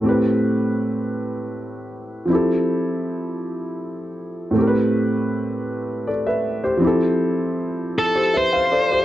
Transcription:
<<
  \new Staff \with { instrumentName = "Lead electric guitar" } { \time 6/8 \key a \minor \tempo 4. = 53 r2. | r2. | r2. | r4. a'8 c''4 | }
  \new Staff \with { instrumentName = "Grand piano" } { \time 6/8 \key a \minor << { r2. | r2. | r2 <a' d''>16 <b' e''>8 <g' c''>16~ | <g' c''>16 r4. <g' c''>16 <b' e''>16 <c'' f''>16 <a' d''>16 <g' c''>16 | } \\ { <a, a c' g' b'>2. | <f c' e' g' a'>2. | <a, a c' g' bes' b'>2. | <f c' e' g' a'>2. | } >> }
>>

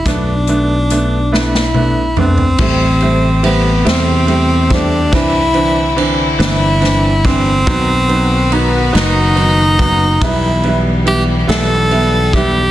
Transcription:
<<
  \new Staff \with { instrumentName = "Tenor saxophone" } { \time 6/8 \key b \phrygian \tempo 4. = 47 d'4. e'4 c'8~ | c'4 b8 c'4 d'8 | e'4 r8 e'4 c'8~ | c'4 b8 dis'4. |
e'8 r8 g'8 a'4 g'8 | }
  \new Staff \with { instrumentName = "Upright piano" } { \time 6/8 \key b \phrygian <a b d'>8 <a b d'>8 <a b d'>8 <a b d'>8 <a b d'>8 <a b d'>8 | <g a c'>8 <g a c'>8 <g a c'>8 <g a c'>8 <g a c'>8 <g a c'>8 | <e c' d'>8 <e c' d'>8 <e c' d'>8 <e c' d'>8 <e c' d'>8 <e c' d'>8 | <fis b dis'>8 <fis b dis'>8 <fis b dis'>8 <fis b dis'>8 <fis b dis'>8 <fis b dis'>8 |
<g b e'>8 <g b e'>8 <g b e'>8 <g b e'>8 <g b e'>8 <g b e'>8 | }
  \new Staff \with { instrumentName = "String section" } { \time 6/8 \key b \phrygian r2. | <c a g'>2. | <d c' e'>2. | <dis fis' b'>2. |
<e g b>2. | }
  \new Staff \with { instrumentName = "Fretless electric bass" } { \clef bass \time 6/8 \key b \phrygian b,,2. | a,,4. e,4. | c,4. g,,4. | b,,4. fis,,4. |
b,,4. b,,4. | }
  \new DrumStaff \with { instrumentName = "Drums" } \drummode { \time 6/8 <hh bd>8 hh8 hh8 sn16 sn16 tommh8 toml16 tomfh16 | <cymc bd>8 cymr8 cymr8 <cymr sn>8 cymr8 <bd cymr>8 | <bd cymr>8 cymr8 cymr8 <cymr sn>8 <cymr sn>8 <bd cymr>8 | <bd cymr>8 cymr8 cymr8 <cymr sn>8 cymr8 <bd cymr>8 |
<bd cymr>8 cymr8 cymr8 <cymr sn>8 cymr8 <bd cymr>8 | }
>>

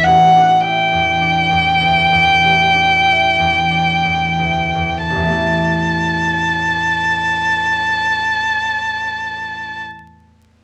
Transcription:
<<
  \new Staff \with { instrumentName = "Violin" } { \time 4/4 \key e \minor \tempo 4 = 43 fis''8 g''2.~ g''8 | a''1 | }
  \new Staff \with { instrumentName = "Harp" } { \clef bass \time 4/4 \key e \minor <a,, e'>16 d'16 e'16 e,16 d'16 e,16 d,16 e,16 a,,16 d'16 e'16 e,16 d'16 e,16 d,16 e,16 | <a,, e, e a b e'>1 | }
>>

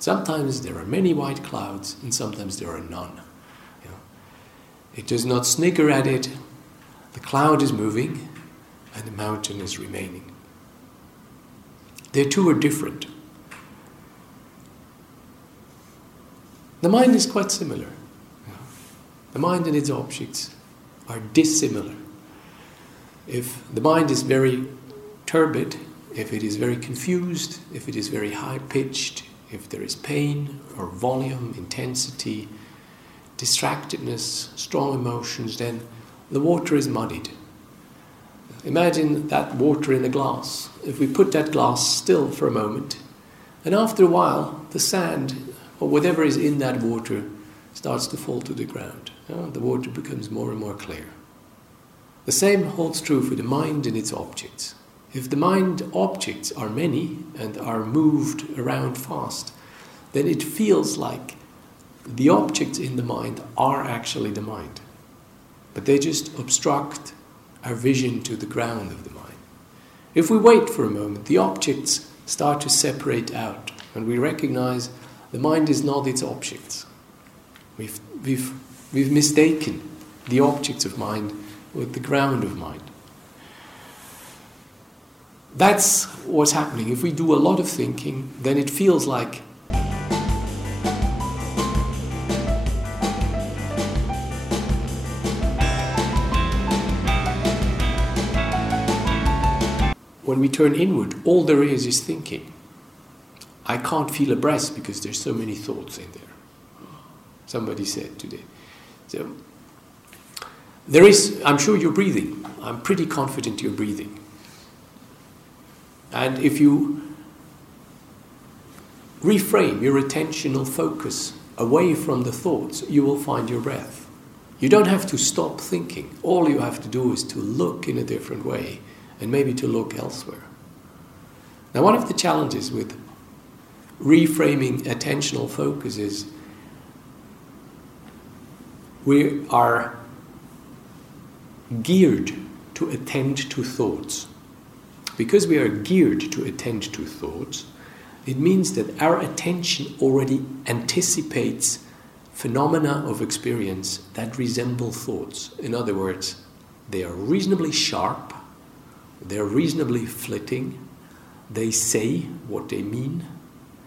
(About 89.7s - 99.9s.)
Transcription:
<<
  \new Staff \with { instrumentName = "Upright piano" } { \time 4/4 \key c \lydian \tempo 4 = 164 g''4 a''8 a''8 r4 fis''8 g''8 | b''4 c'''8 c'''8 r4 d''8 e''8~ | e''4 g''4 e''4 d''4 | g''2.~ g''8 e''8 |
g''8 g''8 a''8 b''8 c'''4 a''4 | g''8 fis''8 e''2 r8 e''8 | fis''8 fis''8 a''8 b''8 a''8 a''4 g''8 | }
  \new Staff \with { instrumentName = "Tonewheel organ" } { \time 4/4 \key c \lydian << { r1 | r1 | r1 | r1 |
e''1~ | e''2.~ e''8 fis''8~ | fis''2.~ fis''8 g''8 | } \\ { r1 | r1 | r1 | r1 |
<d' c''>1 | <d' g'>2.~ <d' g'>8 <cis' a'>8~ | <cis' a'>2.~ <cis' a'>8 <d' c''>8 | } >> }
  \new Staff \with { instrumentName = "Clean electric guitar" } { \time 4/4 \key c \lydian r8 <a d' g' b'>8 <a d' g' b'>8 r4 <a d' g' b'>8 <a d' g' b'>8 r8 | r8 <e c' d' g'>8 <e c' d' g'>8 r4 <e c' d' g'>8 <e c' d' g'>8 r8 | r8 <a d' g' b'>8 <a d' g' b'>8 r4 <a d' g' b'>8 <a d' g' b'>8 r8 | r8 <e c' d' g'>8 <e c' d' g'>8 r4 <e c' d' g'>8 <e c' d' g'>8 r8 |
<c e g d' e'>2.~ <c e g d' e'>8 <c e g d' e'>8 | <b, e g d' e'>2.~ <b, e g d' e'>8 <a, fis cis' e'>8~ | <a, fis cis' e'>2. <a, fis cis' e'>8 <d g c' g' a'>8 | }
  \new Staff \with { instrumentName = "Overdriven electric guitar" } { \time 4/4 \key c \lydian r1 | r1 | r1 | r1 |
<c g c' e'>2 <c g c' e'>2 | <b, g b e'>2 <b, g b e'>4. <a, e a cis' e'>8~ | <a, e a cis' e'>4. <a, e a cis' e'>2 <d a c'>8 | }
  \new Staff \with { instrumentName = "Fingered electric bass" } { \clef bass \time 4/4 \key c \lydian g,,4. g,,2 c,8~ | c,4. c,2 a,,8 | g,,4. g,,2 c,8~ | c,4. c,2 c,8 |
c,4. c,8 e,8 c,4 fis,8 | b,,4. b,,8 b,,8 b,,4 a,,8 | a,,4. a,,8 cis,8 cis,4 d,8 | }
  \new DrumStaff \with { instrumentName = "Drums" } \drummode { \time 4/4 <hh bd>8 hh8 <hh sn>8 <hh bd>8 hh8 hh8 <hh sn>8 <hh bd>8 | hh8 hh8 <hh sn>8 <hh bd>8 hh8 hh8 <hh sn>8 <hh bd>8 | <hh bd>8 hh8 <hh sn>8 <hh bd>8 hh8 hh8 <hh sn>8 <hh bd>8 | hh8 hh8 <hh sn>8 <hh bd>8 hh8 hh8 <hh sn>8 <hh bd>8 |
<cymc bd>8 cymr8 <cymr sn>8 <bd cymr>8 <bd cymr>8 <bd cymr>8 <cymr sn>8 <bd cymr>8 | <bd cymr>8 cymr8 <cymr sn>8 <bd cymr>8 <bd cymr>8 <bd cymr>8 <cymr sn>8 <bd cymr>8 | cymr8 cymr8 <cymr sn>8 <bd cymr>8 <bd cymr>8 <bd cymr>8 <cymr sn>8 <bd cymr>8 | }
>>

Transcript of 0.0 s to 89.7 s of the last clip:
Sometimes there are many white clouds, and sometimes there are none. It does not snigger at it. The cloud is moving, and the mountain is remaining. The two are different. The mind is quite similar. The mind and its objects are dissimilar. If the mind is very turbid, if it is very confused, if it is very high pitched, if there is pain or volume, intensity, distractedness, strong emotions, then the water is muddied. Imagine that water in a glass. If we put that glass still for a moment, and after a while, the sand or whatever is in that water starts to fall to the ground. The water becomes more and more clear. The same holds true for the mind and its objects. If the mind objects are many and are moved around fast, then it feels like the objects in the mind are actually the mind. But they just obstruct our vision to the ground of the mind. If we wait for a moment, the objects start to separate out, and we recognize the mind is not its objects. We've, we've We've mistaken the objects of mind with the ground of mind. That's what's happening. If we do a lot of thinking, then it feels like